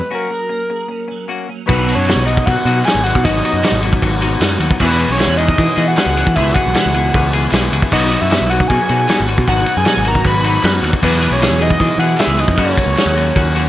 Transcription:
Already playing: F#3 G#3 B3 G#4 B4
0.11 F#3 A#3 C#4 F#4
0.15 A#4
0.31 A#3 C#4 G#4
0.49 A#3 C#4
0.70 A#3 C#4 G#4
0.88 A#3 C#4
1.08 F#3 A#3 C#4
1.28 A#3 C#4 F#4
1.49 A#3 C#4
1.66 B1 B2 F#3 B3 D#4 F#4 B4, kick, crash
1.86 B3 D#4 F#4, ride
1.95 F#2 C#4 C#5
2.06 B2 F#3 B3 D#4 F#4, clap, ride
2.10 snare
2.16 B1
2.26 F#3 B3 D#4 F#4 D#5, ride
2.37 kick
2.45 B2 F#3 B3 D#4 F#4 F#5, kick, ride
2.65 B2 F#3 B3 D#4 F#4, ride
2.75 F#4 F#5
2.85 F#3 B3 D#4 F#4 G#4 G#5, snare, clap, ride
2.95 G#1
3.04 B3 D#4 F#4 F#5, snare, ride
3.15 B2, kick
3.23 G#1 B2 F#3 B3 D#4 F#4 D#5, kick, ride
3.36 snare
3.44 B3 D#4 F#4 D#5, ride
3.53 F#2
3.62 B2 F#3 B3 D#4 F#4, snare, clap, ride
3.72 G#1
3.82 F#3 B3 D#4 F#4, ride
3.93 kick
4.01 G#1 F#3 B3 D#4 F#4, kick, ride
4.21 F#3 B3 D#4 F#4, ride
4.41 F#2 F#3 B3 D#4 F#4, snare, clap, ride
4.60 D#2 B3 D#4 F#4, ride
4.71 kick
4.78 E2 B2 E3 G#3 B3 E4 F#4 G#4, kick, crash
4.83 B3 B4
4.91 snare
4.98 E3 G#3 B3 E4 F#4 G#4, ride
5.09 B1 C#4 C#5
5.18 E2 B2 E3 G#3 B3 E4 G#4, snare, clap, ride
5.22 F#4
5.28 E2
5.37 E3 B3 D#4 E4 G#4 D#5, ride
5.49 kick
5.57 E3 B3 E4 G#4, kick, ride
5.76 E3 G#3 B3 E4 F#4 G#4, ride
5.88 F#4 F#5
5.96 E3 G#3 B3 E4 F#4 G#4 F#5, snare, clap, ride
6.06 C#2
6.16 E3 G#3 B3 E4 F#4 G#4, snare, ride
6.27 E3, kick
6.35 C#2 E2 B2 E3 G#3 B3 E4 F#4 G#4 E5, kick, ride
6.47 snare
6.54 G#3 B3 E4 F#4 G#4 F#5, kick, clap, ride
6.58 E3
6.67 B1
6.74 E2 B2 E3 G#3 B3 E4 G#4, snare, clap, ride
6.78 F#4
6.86 C#2
6.94 E3 B3 E4 G#4, ride
7.14 C#2 E3 B3 E4 G#4, kick, ride
7.33 E3 G#3 B3 E4 F#4 G#4, ride
7.51 B1 E3 G#3 B3 E4 G#4, snare, clap, ride
7.56 F#4
7.72 C#2 E3 G#3 B3 E4 F#4 G#4, ride
7.82 kick
7.91 B1 B2 F#3 B3 D#4 F#4 D#5, kick, crash
8.03 snare
8.11 B3 D#4 F#4, ride
8.21 F#2 E4 E5
8.30 B2 F#3 B3 D#4 F#4, snare, clap, ride
8.41 B1
8.50 F#3 B3 D#4 F#4 F#5, ride
8.60 kick
8.68 B2 F#3 B3 D#4 G#4 G#5, kick, ride
8.72 F#4
8.89 B2 F#3 B3 D#4 F#4, ride
8.99 G#4 G#5
9.08 F#3 B3 D#4 F#4, snare, clap, ride
9.20 G#1
9.28 B3 D#4 F#4, ride
9.38 B2, kick
9.46 G#1 B2 F#3 B3 D#4 F#4 F#5, kick, ride
9.50 F#4
9.58 snare
9.66 B3 D#4 F#4, ride
9.77 F#2 G#4 G#5
9.85 B2 F#3 B3 D#4 F#4, snare, clap, ride
9.97 G#1
10.04 F#3 B3 D#4 F#4 A#4, ride
10.08 A#5
10.15 kick
10.24 G#1 F#3 B3 D#4 F#4 B4 B5, kick, ride
10.44 F#3 B3 D#4 F#4, ride
10.56 B4 B5
10.62 F#2 F#3 B3 D#4 F#4, snare, clap, ride
10.82 D#2 B3 D#4 F#4, snare, ride
10.93 kick
11.01 E2 B2 E3 F#3 G#3 B3 E4 G#4 B4, kick, crash
11.15 snare
11.21 G#3 B3 E4 G#4, ride
11.25 F#3
11.31 B1 C#5
11.35 C#4
11.40 E2 B2 E3 F#3 G#3 B3 E4 G#4, snare, clap, ride
11.50 E2
11.59 E3 B3 D#4 E4 G#4 D#5, ride
11.70 kick
11.79 E3 B3 E4 G#4, kick, ride
11.98 E3 G#3 B3 E4 F#4 G#4 F#5, ride
12.03 F#3
12.17 E3 F#3 G#3 B3 E4 G#4 E5, snare, clap, ride
12.27 C#2
12.37 F#3 G#3 B3 D#4 E4 G#4 D#5, ride
12.48 F2, kick
12.56 F#2 F#3 A#3 C#4 F#4 G#4 C#5, kick, ride
12.70 snare
12.76 F#4 G#4, kick, clap, ride
12.80 A#3 C#4
12.86 C#2
12.96 F#3 A#3 C#4 F#4 G#4, snare, clap, ride
13.06 D#2
13.16 A#3 C#4 F#4, ride
13.35 D#2 A#3 C#4 F#4, kick, ride
13.55 A#3 C#4 F#4 G#4, ride

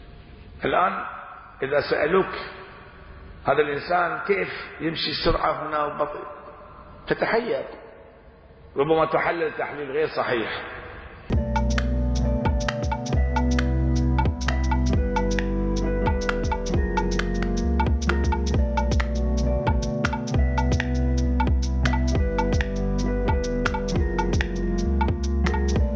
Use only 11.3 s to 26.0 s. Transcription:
11.30 B1 B2 D3 A3 B3, kick
11.37 D5
11.56 low woodblock, shaker
11.70 shaker
11.78 finger snap
12.16 shaker
12.21 B2 A3 D5
12.41 A1 B2, kick
12.45 A3 D5, low woodblock
12.61 shaker
12.68 finger snap
12.83 kick, shaker
12.92 low woodblock
13.06 C3, shaker
13.12 C2 C3 G3 B3 E4, kick
13.17 E5
13.36 low woodblock, shaker
13.51 shaker
13.59 finger snap
13.96 shaker
14.03 C2
14.18 low woodblock
14.25 kick
14.41 shaker
14.46 C3 B3, finger snap
14.50 E5
14.64 shaker
14.71 low woodblock
14.86 G3, shaker
14.93 G1 D3 E4, kick
14.98 B4
15.16 low woodblock, shaker
15.31 shaker
15.39 finger snap
15.77 shaker
15.82 G3 E4
15.86 B4
16.02 G3
16.06 E1 E4, kick, low woodblock
16.10 B4
16.22 shaker
16.29 finger snap
16.43 kick, shaker
16.52 low woodblock
16.66 F#3, shaker
16.72 F#1 G#3 A#3 F4 G#4, kick
16.77 A#4
16.97 low woodblock, shaker
17.12 shaker
17.19 finger snap
17.35 shaker
17.42 finger snap
17.57 shaker
17.64 C#2
17.80 low woodblock
17.86 C#2, kick
18.02 shaker
18.07 F#3 F4 G#4 A#4, finger snap
18.24 kick, shaker
18.32 C#2, low woodblock
18.47 B2, shaker
18.54 B1 D3 A3 B3 F#4, kick
18.59 D5
18.77 low woodblock, shaker
18.91 kick, shaker
19.00 finger snap
19.15 shaker
19.38 shaker
19.43 B2 A3 D5
19.63 A1 B2 A3, kick
19.67 D5, low woodblock
19.83 shaker
20.04 finger snap, kick, shaker
20.13 low woodblock
20.27 C3, shaker
20.34 C2 C3 G3 B3 E4, kick
20.39 E5
20.58 low woodblock, shaker
20.72 kick, shaker
20.80 finger snap
20.95 shaker
21.18 shaker
21.24 C2
21.40 low woodblock
21.47 kick
21.63 shaker
21.83 C3 B3 E5, finger snap, shaker
21.93 low woodblock
22.08 G3, shaker
22.15 G1 D3 B3 E4, kick
22.20 B4
22.38 low woodblock, shaker
22.53 kick, shaker
22.61 finger snap
22.76 shaker
22.99 shaker
23.04 G3 E4
23.08 B4
23.25 E1 G3 E4, kick, low woodblock
23.33 B4
23.44 shaker
23.65 finger snap, kick, shaker
23.74 low woodblock
23.88 F#3, shaker
23.94 F#1 G#3 A#3 F4 G#4, kick
24.00 A#4
24.19 low woodblock, shaker
24.33 kick, shaker
24.41 finger snap
24.56 shaker
24.78 shaker
24.86 C#2
25.01 low woodblock
25.08 C#2, kick
25.24 shaker
25.44 F#3 F4 G#4, finger snap, shaker
25.48 A#4
25.54 C#2, low woodblock
25.68 B2, shaker
25.76 B1 D3 A3 B3 F#5, kick
25.80 D5

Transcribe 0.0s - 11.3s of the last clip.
الآن إذا سألوك هذا الإنسان كيف يمشي السرعة هنا وبطيء تتحير. ربما تحلل تحليل غير صحيح.